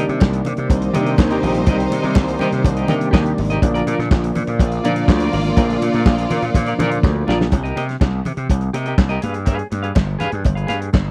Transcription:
Already playing: C3 D#3 G3 A#3 D4 G4 D5
0.09 C3, closed hi-hat
0.20 C2, muted clean electric guitar stroke, kick, snare, clap, cowbell, high conga
0.33 muted clean electric guitar stroke, closed hi-hat
0.45 C3, closed hi-hat, low conga
0.57 C3, muted clean electric guitar stroke, closed hi-hat
0.69 C2 G3 D#4 C5, muted clean electric guitar stroke, kick, closed hi-hat, cowbell
0.81 muted clean electric guitar stroke, closed hi-hat
0.93 C3 D#3 G3 A#3 C4 G4 A#4 D#5, closed hi-hat, muted conga
1.01 D4
1.05 G4 A#4 D#5, closed hi-hat
1.18 D#2, kick, snare, clap, cowbell, high conga
1.30 G4 A#4 D#5, closed hi-hat
1.42 A#1 G4 A#4 D#5, open hi-hat, high conga
1.54 muted clean electric guitar stroke, closed hi-hat
1.66 C2 D#3 G3 A#3 C4 G4 A#4 D#5, kick, closed hi-hat, cowbell, muted conga
1.78 muted clean electric guitar stroke, closed hi-hat
1.90 C3, muted clean electric guitar stroke, closed hi-hat, muted conga
2.02 C3 G4 A#4 D#5, closed hi-hat
2.15 C2, muted clean electric guitar stroke, kick, snare, clap, cowbell, high conga
2.27 muted clean electric guitar stroke, closed hi-hat
2.39 C3 G4 A#4 D#5, closed hi-hat, low conga
2.52 C3, muted clean electric guitar stroke, closed hi-hat
2.64 C2, muted clean electric guitar stroke, kick, closed hi-hat, cowbell, low conga
2.77 G4 A#4 D#5, closed hi-hat
2.88 C3 D#3 G3 A#3 D4 G4 A#4 D#5, closed hi-hat, muted conga, low conga
3.00 muted clean electric guitar stroke, closed hi-hat
3.11 D#2 G4 A#4 D#5, kick, snare, clap, cowbell, high conga
3.25 muted clean electric guitar stroke, closed hi-hat
3.37 G#1, muted clean electric guitar stroke, open hi-hat, high conga
3.50 G4 A#4 D#5, closed hi-hat
3.62 A#1 D3 F3 A#3 D4, kick, closed hi-hat, cowbell, muted conga
3.74 F4 A#4 D5, closed hi-hat
3.86 A#2 F4 A#4 D5, closed hi-hat, muted conga
3.99 A#2, muted clean electric guitar stroke, snare, closed hi-hat
4.11 A#1, kick, snare, clap, cowbell, high conga
4.24 muted clean electric guitar stroke, closed hi-hat
4.35 A#2, closed hi-hat, low conga
4.47 A#2, muted clean electric guitar stroke, closed hi-hat
4.59 A#1 A#3 F4 D5, muted clean electric guitar stroke, kick, closed hi-hat, cowbell
4.72 muted clean electric guitar stroke, closed hi-hat
4.84 A#2 D3 F3 A#3 D4 F4 A#4 D5, closed hi-hat, muted conga
4.95 F4 A#4 D5, closed hi-hat
5.07 D2, muted clean electric guitar stroke, kick, snare, clap, cowbell, high conga
5.18 F4 A#4 D5, closed hi-hat
5.32 G#1 F4 A#4 D5, open hi-hat, high conga
5.44 muted clean electric guitar stroke, closed hi-hat
5.56 A#1 D3 F3 A#3 D4 F4 A#4 D5, kick, closed hi-hat, cowbell, muted conga
5.68 muted clean electric guitar stroke, closed hi-hat
5.80 A#2, muted clean electric guitar stroke, closed hi-hat, muted conga
5.92 A#2 F4 A#4 D5, snare, closed hi-hat
6.06 A#1, kick, snare, clap, cowbell, high conga
6.17 muted clean electric guitar stroke, closed hi-hat
6.29 A#2 F4 A#4 D5, closed hi-hat, low conga
6.42 A#2, muted clean electric guitar stroke, closed hi-hat
6.54 A#2, muted clean electric guitar stroke, kick, closed hi-hat, cowbell, low conga
6.66 F4 A#4 D5, closed hi-hat
6.78 A#2 D3 F3 A#3 F4 A#4 D5, closed hi-hat, muted conga, low conga
6.91 muted clean electric guitar stroke, closed hi-hat
7.03 D2, muted clean electric guitar stroke, kick, snare, cowbell, high conga
7.16 muted clean electric guitar stroke
7.27 A#1 F4 A#4 D5, snare, high conga
7.39 muted clean electric guitar stroke, snare
7.52 C2, muted clean electric guitar stroke, kick, closed hi-hat, cowbell, muted conga
7.63 G4 A#4 D#5, closed hi-hat
7.75 C3 G4 A#4 D#5, closed hi-hat, muted conga
7.89 snare, closed hi-hat
8.00 C2, muted clean electric guitar stroke, kick, snare, clap, cowbell, high conga
8.13 muted clean electric guitar stroke
8.25 C3, closed hi-hat, low conga
8.37 C3, muted clean electric guitar stroke, closed hi-hat
8.49 C2, muted clean electric guitar stroke, kick, closed hi-hat, cowbell
8.61 muted clean electric guitar stroke, closed hi-hat
8.73 C3 G4 A#4 D#5, closed hi-hat, muted conga
8.86 G4 A#4 D#5, closed hi-hat
8.98 C2, kick, snare, clap, cowbell, high conga
9.09 G4 A#4 D#5, closed hi-hat
9.22 G2 G#4 B4 F5, closed hi-hat, high conga
9.34 muted clean electric guitar stroke, closed hi-hat
9.45 G#4 B4 F5, kick, closed hi-hat, cowbell, muted conga
9.58 muted clean electric guitar stroke, closed hi-hat
9.71 G2, muted clean electric guitar stroke, closed hi-hat, muted conga
9.83 G#4 B4 F5, closed hi-hat
9.95 G1, muted clean electric guitar stroke, kick, snare, clap, cowbell, high conga
10.07 muted clean electric guitar stroke
10.19 G2 G#4 B4 F5, closed hi-hat, low conga
10.32 G2, muted clean electric guitar stroke, closed hi-hat
10.44 G1, muted clean electric guitar stroke, kick, closed hi-hat, cowbell, low conga
10.55 G#4 B4 F5, closed hi-hat
10.67 G2 G#4 B4 F5, closed hi-hat, muted conga
10.81 muted clean electric guitar stroke, closed hi-hat
10.93 G1, muted clean electric guitar stroke, kick, snare, clap, cowbell, high conga
11.06 muted clean electric guitar stroke

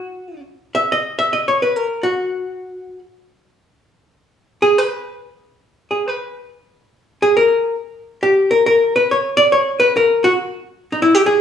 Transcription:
Already playing: F#4
0.75 E5
0.92 D#5
1.19 E5
1.33 D#5
1.48 C#5
1.62 B4
1.76 A#4
2.03 F#4
4.62 G#4
4.78 B4
5.91 G#4
6.08 B4
7.22 G#4
7.37 A#4
8.23 G4
8.51 A#4
8.66 A#4
8.96 B4
9.11 C#5
9.37 D5
9.52 C#5
9.80 B4
9.97 A#4
10.24 F#4
10.92 D#4
11.02 E4
11.15 G4
11.26 G#4

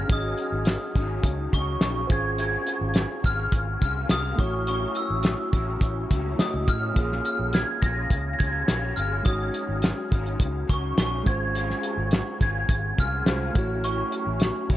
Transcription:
Already playing: G#3 C#4
0.08 G#1 G#2 C#3 F#3 C#4 F#4 G#4, kick, closed hi-hat
0.12 D#4 D#5 D#6
0.38 closed hi-hat
0.52 G#1
0.65 snare, closed hi-hat
0.95 G#1 C#3 F#3 C#4, kick, closed hi-hat
0.99 D#4
1.23 C#2, kick, closed hi-hat
1.52 C#2 C#3 F#3 C#4 C#6, kick, closed hi-hat
1.56 D#4
1.80 A#1 C#3 F#3 C#4 D#4 C#6, snare, closed hi-hat
2.07 G#1 C#3 G#3 F4 G#4 C5, kick, closed hi-hat
2.12 C4 C#4 F4 G#6
2.38 G#2 C#3 G#3 C4 F4 G#6, closed hi-hat
2.67 closed hi-hat
2.81 G#1
2.94 snare, closed hi-hat
3.23 G#1 C#3 G#3 C4 F4 F6, kick, closed hi-hat
3.52 G#1, kick, closed hi-hat
3.80 C2 C#3 G#3 C4 F4 F6, kick, closed hi-hat
4.09 C2 C#3 G#3 C4 D#6, snare, closed hi-hat
4.13 F4
4.36 A1 A2 F#3 A3 E4 F#4, kick, closed hi-hat
4.40 C#4 E4 C#5 C#6
4.67 A2 F#3 C#4 E4 C#6, closed hi-hat
4.95 E6, closed hi-hat
5.10 A1
5.23 snare, closed hi-hat
5.52 A1 A2 F#3 C#4 E4, kick, closed hi-hat
5.81 A1, kick, closed hi-hat
6.09 C#2 A2 F#3 C#4 E4, kick, closed hi-hat
6.38 A2 F#3 A3 C#4 E4 F#4 D#5 D#6, snare, closed hi-hat
6.54 C#2
6.66 A2 F#3 C#4 F6, kick, closed hi-hat
6.70 E4
6.93 A#1 A#2 F3 G#3 A#3 F4 G#4, kick, closed hi-hat
6.98 C#4 F4 C#5
7.12 snare
7.25 F6, closed hi-hat
7.39 A#1
7.53 G#6, snare, closed hi-hat
7.81 A#1 F3 G#3 C#4 F4 A#6, kick, closed hi-hat
8.10 C#2, kick, closed hi-hat
8.33 A#6
8.39 C#2 F3 G#3 C#4 G#6, kick, closed hi-hat
8.43 F4
8.67 A#1 F3 G#3 C#4, snare, closed hi-hat
8.71 F4
8.96 G1 F3 G#3 C#4 F4 F6, closed hi-hat
9.23 G#1 G#2 C#3 F#3 G#3 D#4 F#4 D#6, kick, closed hi-hat
9.27 C#4 D#4 C#5
9.54 closed hi-hat
9.69 G#1
9.82 snare, closed hi-hat
10.11 G#1 C#3 F#3 C#4 D#4, kick, closed hi-hat
10.26 closed hi-hat
10.40 C#2, kick, closed hi-hat
10.67 C#2 C#3 F#3 C#4 C#6, kick, closed hi-hat
10.71 D#4
10.97 A#1 C#3 F#3 C#4 D#4 C#6, snare, closed hi-hat
11.24 G#1 C#3 G#3 C4 C#4 F4 G#6, kick, closed hi-hat
11.29 F4 C5
11.54 G#2 C#3 G#3 C4 F4, closed hi-hat
11.70 snare
11.83 closed hi-hat
11.97 G#1
12.11 snare, closed hi-hat
12.40 G#1 C#3 G#3 C4 F4 G#6, kick, closed hi-hat
12.69 G#1, kick, closed hi-hat
12.97 C2 C#3 G#3 C4 F4 F6, kick, closed hi-hat
13.25 C2 C#3 G#3 C4 C#4 F4 C5, snare, closed hi-hat
13.29 F4
13.53 A1 A2 F#3 A3 C#4 E4 F#4, kick, closed hi-hat
13.58 E4 C#5
13.83 A2 F#3 C#4 E4 C#6, closed hi-hat
14.12 closed hi-hat
14.27 A1
14.40 snare, closed hi-hat
14.69 A1 A2 F#3 C#4 E4, kick, closed hi-hat

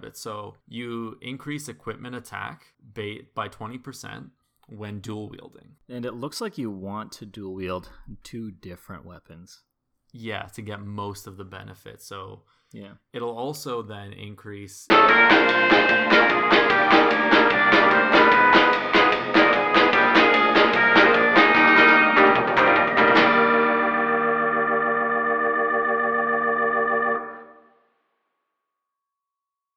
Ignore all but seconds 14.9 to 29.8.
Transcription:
Already playing: F3 A3 C#4 D#4 G#4
14.90 A1 G#3 A3 C#4 D#4 F4 A4, kick, snare, ride
15.08 A#1 A#2 A#3 D4 F4 A#4, kick, ride
15.30 C4 D4 F4 A#4 C5, snare, clap, ride
15.49 C2, ride
15.70 D4 F4 G#4, kick, snare, clap, ride
15.89 D2, kick, ride
16.11 A#3 D4 F4 A#4, snare, clap, ride
16.20 D4 F4 G#4
16.29 F2 G#3 D4 F4 G#4, kick, ride
16.51 D4 F4 A#4, kick, snare, clap, ride
16.69 D#2 D#3 G3 A#3 D4 G4, kick, ride
16.91 G3 G#3 A#3 D4 D#4 G#4 A#4, snare, clap, ride
17.10 D2 A#3 D4 G4 A#4, ride
17.32 G3 A#3 D4 D#4 A#4, kick, snare, clap, ride
17.50 C2 D4 G4 A#4 D5, kick, ride
17.72 G3 A#3 D4 D#4 F4, snare, clap, ride
17.82 G3 A#3 D4 D#4 G4
17.91 D2 C4 C5, kick, ride
18.13 G3 A#3 B3 D4 D#4 F4 A#4 B4, kick, snare, clap, ride
18.31 G#1 G#2 F3 G#3 A#3 D#4 G#4, kick, ride
18.37 B3
18.53 G#3 B3 D#4 F4 B4, snare, clap, ride
18.71 G1, ride
18.94 G#3 B3 D#4 F4 B4, kick, snare, clap, ride
19.12 F1, kick, ride
19.35 G#3 A#3 B3 D#4 F4 A#4 D5, snare, clap, ride
19.44 G#3 B3 D#4 F4 D5
19.52 G#1 G#3 B3 F4 G#4, kick, ride
19.75 G#3 B3 D#4 F4 B4, kick, snare, clap, ride
19.93 A#1 A#2 F3 G3 G#3 A#3 D4 G4 G#4, kick, ride
20.15 G#3 A#3 D4 F4 G#4 A#4, snare, clap, ride
20.33 D2, ride
20.55 G#3 A#3 D4 F4 G#4 A#4, kick, snare, clap, ride
20.73 C2 A#3 D4 F4 A#4, kick, ride
20.95 G#3 A#3 D4 F4 G4, snare, clap, ride
21.04 G#3 A#3 C4 D4 F4 A#4 C5
21.14 A#1 D4 D5, kick, ride
21.35 D2 G#3 A#3 D4 D#4 F4 G4 G#4 A#4 D#5, kick, snare, clap, ride
21.54 D#2 D#3 G3 A#3 D#4 G4, kick, snare
21.66 snare
21.75 G3 A#3 D4 D#4 A#4, snare, clap
21.86 snare
21.95 D2, high tom
22.07 high tom
22.16 G3 A#3 D4 D#4 G4, clap, high tom
22.27 mid tom
22.35 F2, kick, mid tom
22.47 mid tom
22.57 G3 A#3 D4 D#4 C5 G5, clap, mid tom
22.66 G3 A#3 D4 D#4 F4, mid tom
22.76 D#2 D#5, kick, mid tom
22.87 floor tom
22.97 D2 G3 A#3 D4 D#4 A#4, clap, floor tom
23.08 floor tom
23.13 D#2 D#3 G3 A#3 D4 G4 D5, snare, clap, floor tom, ride bell
23.18 D#4 A#4

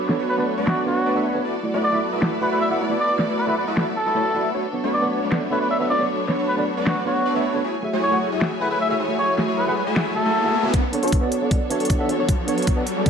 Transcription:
Already playing: F#3 A3 B3 D4 F#4 A4 B4 C#5
0.08 B3 D4 A4 C#5, snare
0.19 A3 D4 F#4 B4 C#5
0.29 B4
0.37 B3 D4 A4 B4 D5
0.58 A3 D4 F#4 B4 D5
0.66 B3 D4 F#4 A4 D5, finger snap, snare
0.86 A3 B3 D4 F#4 A4 B4 C#5
1.06 A3 D4 F#4 B4 D5
1.15 A3 B3 D4 F#4 A4 B4 C#5 E5
1.34 B3 D4 A4 C#5
1.45 F#3 A3 E4 F#4 B4 D5
1.63 A3 E4 F#4 D5
1.74 A3 E4 F#4 B4 D5
1.83 D5
1.92 A3 E4 F#4 E5
2.12 A3 E4 F#4 B4 E5
2.21 A3 E4 F#4 E5, finger snap, snare
2.41 A3 E4 F#4 B4 D5 F#5
2.51 A3 E4 F#4 B4 E5
2.61 E5
2.70 A3 E4 F#4 B4 D5 E5 F#5
2.80 A3 E4 F#4 B4 D5
2.89 A3 E4 F#4 D5
3.00 D5
3.18 A3 E4 F#4 D5, snare
3.29 A3 E4 F#4 B4 D5
3.38 B4
3.47 A3 E4 F#4 B4 E5
3.58 B4
3.67 A3 E4 F#4 B4 E5
3.76 A3 E4 F#4 E5, finger snap, snare
3.96 A4
4.06 A3 E4 F#4 B4 E5
4.15 A3 E4 F#4 C#5
4.34 A3 E4 F#4 B4 D5 E5
4.54 A3 B3 D4 F#4 B4 C#5
4.73 B3 D4 A4 C#5
4.84 A3 D4 F#4 B4 C#5
4.93 D5
5.02 B3 D4 A4 D5
5.22 A3 D4 F#4 B4 D5
5.31 B3 D4 A4 D5, finger snap, snare
5.50 A3 B3 D4 F#4 A4 B4 C#5 E5
5.61 A3 D4 F#4 B4 D5
5.71 E5
5.79 A3 B3 D4 F#4 A4 B4 C#5 E5
5.90 A3 D4 F#4 B4 C#5 D5
5.99 B3 D4 A4 C#5
6.28 B3 D4 A4 C#5, snare
6.38 A3 D4 F#4 B4 C#5
6.48 B4
6.57 B3 D4 A4 B4 D5
6.77 A3 D4 F#4 B4 D5
6.86 B3 D4 F#4 A4 D5, finger snap, snare
7.05 A3 B3 D4 F#4 A4 B4 C#5
7.25 A3 D4 F#4 B4 D5
7.34 A3 B3 D4 F#4 A4 B4 C#5 E5
7.53 B3 D4 A4 C#5
7.64 A3 E4 F#4 G#4 C#5 G#5, riser
7.82 A3 F#4 G#4 E5
7.93 A3 E4 F#4 G#4 C#5
8.03 C#5
8.11 A3 F#4 G#4 F#5
8.32 A3 E4 F#4 G#4 E5
8.40 A3 F#4 G#4 F#5, finger snap, snare
8.60 A3 E4 F#4 G#4 B4 E5 F#5
8.71 A3 E4 F#4 G#4 B4 E5
8.80 E5
8.89 A3 E4 F#4 G#4 C#5 E5
9.00 A3 E4 F#4 G#4 C#5
9.08 A3 F#4 G#4 E5
9.19 C#5
9.37 A3 F#4 G#4 E5, snare
9.48 A3 E4 F#4 G#4 C#5
9.58 B4
9.66 A3 F#4 G#4 B4 F#5
9.77 B4
9.87 A3 E4 F#4 G#4 E5
9.95 A3 F#4 G#4 F#5, finger snap, snare
10.15 A3 F#4 G#4 A4 E5
10.25 A3 E4 F#4 G#4 E5
10.44 A3 F#4 G#4 E5
10.54 A3 E4 F#4 G#4 E5
10.63 A3 F#4 G#4 E5
10.74 F#3 B3 D4 F#4 A4 C#5, kick, closed hi-hat, riser
10.92 B3 D4 A4 C#5, closed hi-hat
11.03 B3 D4 F#4 A4 C#5, closed hi-hat
11.08 closed hi-hat
11.12 kick, closed hi-hat
11.21 B3 D4 A4 D5
11.32 closed hi-hat
11.42 B3 D4 F#4 A4 D5
11.50 B3 D4 A4 D5, kick, closed hi-hat
11.70 B3 D4 F#4 A4 C#5 E5, closed hi-hat
11.80 B3 D4 F#4 A4 D5, closed hi-hat
11.85 closed hi-hat
11.90 kick, closed hi-hat
11.99 B3 D4 F#4 A4 C#5 E5
12.09 B3 D4 F#4 A4 C#5, closed hi-hat
12.18 B3 D4 A4 C#5
12.29 kick, closed hi-hat
12.47 B3 D4 A4 C#5, closed hi-hat
12.58 B3 D4 F#4 A4 C#5, closed hi-hat
12.62 closed hi-hat
12.67 kick, closed hi-hat
12.76 B3 D4 A4 D5
12.87 closed hi-hat
12.96 B3 D4 F#4 A4 D5
13.05 B3 D4 A4, kick, closed hi-hat

